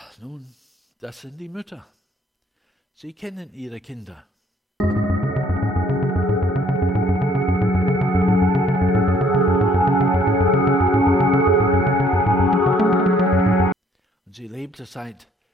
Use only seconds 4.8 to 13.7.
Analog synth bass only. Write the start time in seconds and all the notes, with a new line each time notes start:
4.83 F#2
4.96 A2
5.09 F#2
5.23 C#3
5.36 C#3
5.49 F#2
5.62 A2
5.76 F#2
5.89 C#3
6.02 C#3
6.16 F#2
6.29 A2
6.42 F#2
6.56 C#3
6.69 C#3
6.82 F#2
6.95 A2
7.09 F#2
7.21 C#3
7.35 C#3
7.48 F#2
7.61 A2
7.74 F#2
7.88 C#3
8.01 C#3
8.14 F#2
8.28 A2
8.42 F#2
8.55 C#3
8.68 C#3
8.81 F#2
8.95 A2
9.08 F#2
9.21 C#3
9.34 C#3
9.48 F#2
9.61 A2
9.74 F#2
9.87 C#3
10.01 C#3
10.14 F#2
10.27 A2
10.40 F#2
10.53 C#3
10.67 C#3
10.80 F#2
10.94 A2
11.07 F#2
11.20 C#3
11.33 C#3
11.47 F#2
11.60 A2
11.73 F#2
11.87 C#3
12.00 C#3
12.13 F#2
12.26 A2
12.39 F#2
12.53 F#3
12.66 C#3
12.79 A3
12.93 F#3
13.06 F#3
13.19 F#3
13.32 F#2
13.46 A2
13.59 F#2